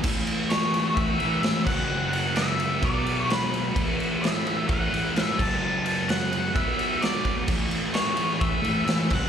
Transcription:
0.02 distorted electric guitar A2 E3, kick, crash
0.08 distorted electric guitar A3
0.27 ride
0.50 lead electric guitar C#5, snare, ride
0.74 ride
0.95 lead electric guitar E5, kick, ride
1.18 distorted electric guitar E3 A3, ride
1.23 distorted electric guitar A2
1.41 distorted electric guitar A2 E3, snare, ride
1.46 distorted electric guitar A3
1.64 distorted electric guitar F#2 C#3, lead electric guitar F#5, kick, crash
1.69 distorted electric guitar F#3
2.12 lead electric guitar F#5, ride
2.36 lead electric guitar E5, snare, ride
2.60 ride
2.81 distorted electric guitar B2 F#3, lead electric guitar D5, kick, ride
2.85 distorted electric guitar B3
3.07 ride
3.19 lead electric guitar C#5
3.30 lead electric guitar B4, snare, ride
3.54 ride
3.73 distorted electric guitar A2 E3, kick, ride
3.79 distorted electric guitar A3
4.00 ride
4.22 lead electric guitar E5, snare, ride
4.47 ride
4.68 lead electric guitar F#5, kick, ride
4.90 distorted electric guitar E3 A3, ride
4.95 distorted electric guitar A2
5.14 distorted electric guitar A2 E3, snare, ride
5.19 distorted electric guitar A3, lead electric guitar E5
5.36 distorted electric guitar F#2 C#3, lead electric guitar A5, kick
5.40 distorted electric guitar F#3, crash
5.85 lead electric guitar A5, ride
6.09 lead electric guitar F#5, snare, ride
6.33 ride
6.53 distorted electric guitar B2 F#3, lead electric guitar E5, kick, ride
6.57 distorted electric guitar B3
6.79 ride
7.01 lead electric guitar D5, snare, ride
7.25 kick, ride
7.46 distorted electric guitar A2 E3, kick, crash
7.51 distorted electric guitar A3
7.71 ride
7.94 lead electric guitar C#5, snare, ride
8.17 ride
8.41 lead electric guitar E5, kick, ride
8.62 distorted electric guitar E3 A3, ride
8.67 distorted electric guitar A2
8.85 distorted electric guitar A2 E3, snare, ride
8.90 distorted electric guitar A3
9.09 distorted electric guitar F#2 C#3, kick, crash
9.14 distorted electric guitar F#3, lead electric guitar F#5

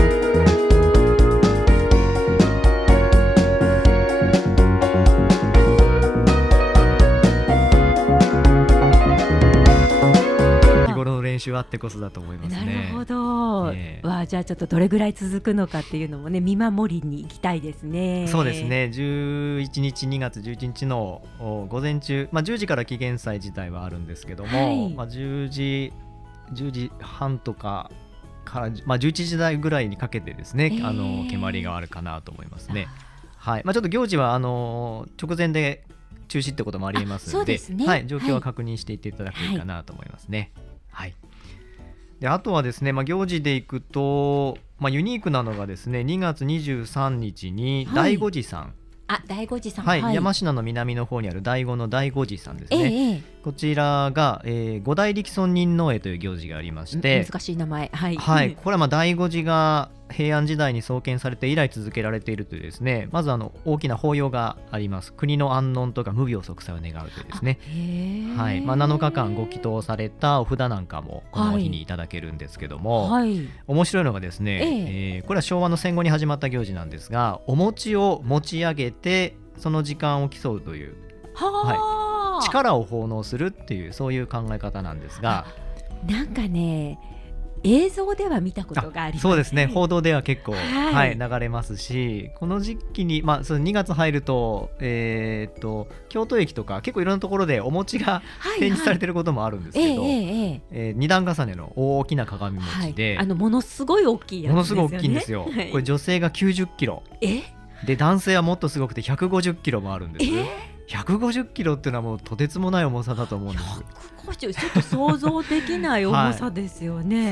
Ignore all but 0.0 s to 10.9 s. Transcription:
Already playing: grand piano B3 D#4 E4 G#4
0.00 lead electric guitar A#4
0.11 closed hi-hat
0.21 grand piano B3 D#4 E4 A#4, closed hi-hat
0.34 fm bass E2, closed hi-hat
0.40 lead electric guitar A#4
0.45 grand piano B3 D#4 E4 G#4, lead electric guitar G#4, snare
0.59 closed hi-hat
0.70 fm bass D#2, grand piano B3 D#4 E4 G#4, kick, closed hi-hat
0.83 closed hi-hat
0.94 fm bass A#1, grand piano A#3 D4 F4 G#4, kick, closed hi-hat
1.07 closed hi-hat
1.18 fm bass A#1, grand piano A#3 D4 F4 G#4, kick, closed hi-hat
1.31 closed hi-hat
1.42 fm bass G#1, grand piano A#3 D4 F4 G#4, snare
1.55 closed hi-hat
1.66 fm bass F1, grand piano A#3 D4 F4 A#4, lead electric guitar A#4, kick, open hi-hat
1.79 closed hi-hat
1.91 fm bass F#1, grand piano C#4 F4 F#4 A#4, kick, crash
2.15 grand piano C#4 F4 F#4 A#4, closed hi-hat
2.28 fm bass F1
2.39 fm bass G#1, grand piano C#4 F4 F#4 A#4, lead electric guitar D#5, snare, closed hi-hat
2.64 grand piano C#4 F4 F#4 A#4, kick, closed hi-hat
2.88 fm bass F#1, grand piano C#4 F4 F#4 A#4, lead electric guitar C#5, kick, closed hi-hat
3.12 fm bass F#1, grand piano C#4 F4 F#4 A#4, kick, closed hi-hat
3.36 fm bass F1, grand piano C#4 F4 F#4 A#4, snare, closed hi-hat
3.61 fm bass F1, grand piano C#4 F4 F#4 A#4, open hi-hat
3.85 fm bass F#1, grand piano C#4 F4 F#4 A#4, lead electric guitar C#5, kick, closed hi-hat
4.09 grand piano C#4 F4 F#4 A#4, closed hi-hat
4.21 fm bass F#1
4.33 grand piano C#4 F4 F#4 A#4, snare, closed hi-hat
4.46 fm bass F#1
4.57 fm bass F#2, grand piano C#4 F4 F#4 A#4, kick, closed hi-hat
4.81 fm bass F#2, grand piano C#4 F4 F#4 C#5, closed hi-hat
4.94 fm bass F#2
5.06 grand piano C#4 F4 F#4 G#4, kick, closed hi-hat
5.18 fm bass F#1
5.29 grand piano C#4 F4 F#4 C#5, snare, closed hi-hat
5.42 fm bass G#1
5.54 fm bass A1, grand piano C#4 F4 F#4 A#4, lead electric guitar A#4, kick, open hi-hat
5.66 fm bass A#1
5.78 fm bass B1, grand piano B3 D#4 F#4 A#4, kick, closed hi-hat
6.02 grand piano B3 D#4 F#4 A#4, closed hi-hat
6.15 fm bass A#1
6.27 fm bass C#2, grand piano B3 D#4 F#4 A#4, lead electric guitar D#5, snare, closed hi-hat
6.50 grand piano B3 D#4 F#4 C#5, kick, closed hi-hat
6.61 lead electric guitar D#5
6.75 fm bass B1, grand piano B3 D#4 F#4 A#4, lead electric guitar D#5, kick, closed hi-hat
6.99 fm bass B1, grand piano B3 D#4 F#4 A#4, lead electric guitar C#5, kick, closed hi-hat
7.23 fm bass A#1, grand piano B3 D#4 F#4 A#4, lead electric guitar D#5, snare, closed hi-hat
7.48 fm bass C2, grand piano B3 D#4 F#4 A#4, lead electric guitar F5, open hi-hat
7.72 fm bass C#2, grand piano B3 C#4 F4 G#4, kick, closed hi-hat
7.96 grand piano B3 C#4 F4 G#4, closed hi-hat
8.08 fm bass C#2
8.20 grand piano B3 C#4 F4 B4, snare, closed hi-hat
8.33 fm bass C#2
8.44 fm bass C#3, grand piano B3 C#4 F4 G#4, kick, closed hi-hat
8.69 fm bass C#3, grand piano B3 C#4 F4 G#4, kick, closed hi-hat
8.81 fm bass C#3, lead electric guitar F#5
8.91 grand piano B3 C#4 F4 G#4, lead electric guitar F5, kick, closed hi-hat
9.01 lead electric guitar D#5
9.06 fm bass C#2
9.10 lead electric guitar F5
9.17 grand piano B3 C#4 F4 G#4, lead electric guitar D#5, snare
9.30 fm bass D#2
9.41 fm bass B1, grand piano B3 C#4 F4 G#4, mid tom
9.54 fm bass C2, floor tom
9.65 fm bass C#2, grand piano B3 C#4 F4 G#4 B4, lead electric guitar F5, kick, crash
9.90 grand piano B3 C#4 F4 G#4 B4, closed hi-hat
10.02 fm bass C#3, closed hi-hat
10.13 grand piano B3 C#4 F4 G#4 B4, lead electric guitar C#5, snare, closed hi-hat, tambourine
10.38 fm bass C#2, grand piano B3 C#4 F4 G#4 B4, closed hi-hat
10.62 grand piano B3 C#4 F4 G#4 B4, lead electric guitar C#5, kick, closed hi-hat
10.75 fm bass C#2

